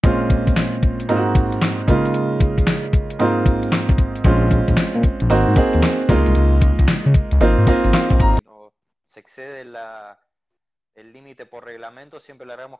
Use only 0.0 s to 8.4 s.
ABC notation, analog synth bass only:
X:1
M:4/4
L:1/16
Q:"Swing 16ths" 1/4=114
K:Bbm
V:1 name="Analog synth bass" clef=bass
z16 | z16 | B,,,3 B,,, B,, B,, z B,,, A,,, A,, z E,, z2 D,, C,, | D,,3 D,, D, D, z D,, A,,, A,, z A,,, z B,,, A,,, z |]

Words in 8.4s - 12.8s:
no, se excede la, el límite por reglamento, siempre largamos